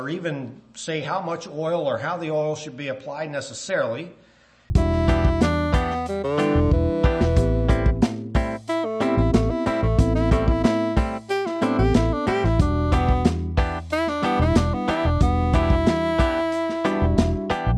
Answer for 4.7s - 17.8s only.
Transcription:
<<
  \new Staff \with { instrumentName = "Tenor saxophone" } { \time 4/4 \key e \minor \tempo 4 = 92 e'4 d'8 b8 g16 d8. e4~ | e4 r4 e'16 a16 e'16 e'16 a16 e'16 e'16 a16 | e'16 e'16 a16 e'16 e'8 r8 g'16 e'16 d'16 g'16 e'16 d'16 g'16 e'16 | d'8 b8 r4 e'16 d'16 b16 e'16 d'16 b16 e'16 d'16 |
b8 e'2. r8 | }
  \new Staff \with { instrumentName = "Tine electric piano" } { \time 4/4 \key e \minor << { r1 | r1 | r1 | r1 |
r2 r8 d''8 e''8 g''8 | } \\ { <g d' fis'>4. r4 <g d' e'>4 r8 | <b c' g'>4. r4 <b c' g'>4 r8 | <b c' a'>4. r4 <b c' a'>4 r8 | <g d' fis'>4. r4 <g d' e'>4 r8 |
<g d' fis'>4. r4 <g d' fis'>4 r8 | } >> }
  \new Staff \with { instrumentName = "Clean electric guitar" } { \time 4/4 \key e \minor r8 <e b d' g'>8 r8 <e b d' g'>8 r8 <e b d' g'>8 r8 <e b d' g'>8 | r8 <a, g c' e'>8 r8 <a, g c' e'>8 r8 <a, g c' e'>8 r8 <a, g c' e'>8 | r8 <a, g c' e'>8 r8 <a, g c' e'>8 r8 <a, g c' e'>8 r8 <a, g c' e'>8 | r8 <e b d' g'>8 r8 <e b d' g'>8 r8 <e b d' g'>8 r8 <e b d' g'>8 |
r8 <e b d' g'>8 r8 <e b d' g'>8 r8 <e b d' g'>8 r8 <e b d' g'>8 | }
  \new Staff \with { instrumentName = "Fingered electric bass" } { \clef bass \time 4/4 \key e \minor e,,4 e,4.~ e,16 e,,16 e,,16 r8 e,,16 | a,,4 a,4.~ a,16 a,,16 a,,16 r8 a,,16 | a,,4 a,4.~ a,16 a,,16 a,,16 r8 a,,16 | e,,4 e,4.~ e,16 e,,16 e,,16 r8 e,,16 |
e,,4 e,4.~ e,16 e,,16 e,,16 r8 b,,16 | }
  \new DrumStaff \with { instrumentName = "Drums" } \drummode { \time 4/4 <hh bd>16 sn16 <hh bd>16 bd16 <hh sn>8 <hh bd>16 sn16 hh8 hh8 bd8 bd16 sn16 | <hh bd>8 <hh bd>16 bd16 <hh sn>8 <hho bd>8 hh8 hh8 <hh sn>8 hh8 | <hh bd>16 sn16 <hh bd>16 bd16 <hh sn>8 <hho bd>8 hh16 sn16 hh8 <hh sn>8 hh16 sn16 | <hh bd>8 <hh bd>16 bd16 <hh sn>8 <hho bd>8 hh16 sn16 hh8 <hh sn>8 hh8 |
<hh bd>8 <hh bd>16 bd16 <hh sn>8 <hh bd>8 hh16 sn16 hh8 <hh sn>8 hh8 | }
>>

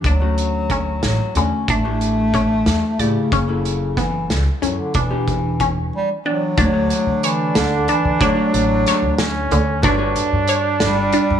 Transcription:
<<
  \new Staff \with { instrumentName = "Hollow-body jazz guitar" } { \time 5/8 \key d \major \tempo 4 = 92 r16 <d a cis' fis'>4. r16 <d a cis' fis'>8 | r16 <a d' e' g'>4. r16 <a e' g' d''>8 | r16 <fis cis' e' a'>4. r16 <fis cis' e' a'>8 | r16 <e b d' g'>4. r16 <e b d' g''>8 |
<d a fis' cis''>16 <d a fis' cis''>4.~ <d a fis' cis''>16 r8 | <d a fis' cis''>16 <d a fis' cis''>4.~ <d a fis' cis''>16 r8 | <g fis' a' b' cis''>16 <g fis' a' b' cis''>4.~ <g fis' a' b' cis''>16 r8 | }
  \new Staff \with { instrumentName = "Flugelhorn" } { \time 5/8 \key d \major r2 r8 | r2 r8 | r2 r8 | r2 r8 |
d'2~ d'8~ | d'4. cis'4 | d'2~ d'8 | }
  \new Staff \with { instrumentName = "Synth arpeggio sound" } { \time 5/8 \key d \major d'4 cis'4 d8 | d'4 cis'4 d''8 | cis'4 b4 cis'8 | d'4 cis'4 d'8 |
d'4 cis''4 d'8 | d'4 cis''4 d8 | d'4 cis''4 d'8 | }
  \new Staff \with { instrumentName = "Bass clarinet" } { \clef bass \time 5/8 \key d \major fis4. fis8 cis'8 | a2 cis8~ | cis4 e8 r8 fis16 d16 | e4. g8 fis8~ |
fis4 e8 d8 e8 | fis2 r8 | r4. g4 | }
  \new Staff \with { instrumentName = "Upright bass" } { \clef bass \time 5/8 \key d \major d,4. a,,16 r16 e,16 r16 | a,,4. e,16 r16 a,16 r16 | fis,,4. cis,16 r16 fis,16 r16 | e,,4. r4 |
d,8 r16 d8. d,8 r16 d16~ | d16 r16 a,,8 r16 d,8. d,8 | g,,8 r16 g,8. g,,8 r16 g,16 | }
  \new DrumStaff \with { instrumentName = "Drums" } \drummode { \time 5/8 <hh bd>8 hh8 <hh bd>8 <hh sn>8 hh8 | <hh bd>8 hh8 <hh bd>8 <hh sn>8 hh8 | <hh bd>8 hh8 <hh bd sn>8 <hh sn>8 hh8 | <hh bd>8 <hh bd>8 <hh bd>8 r4 |
<hh bd>8 hh8 hh8 <hh sn>8 hh8 | <hh bd>8 hh8 <hh sn>8 <hh sn>8 hh8 | <hh bd>8 hh8 hh8 <hh sn>8 hh8 | }
>>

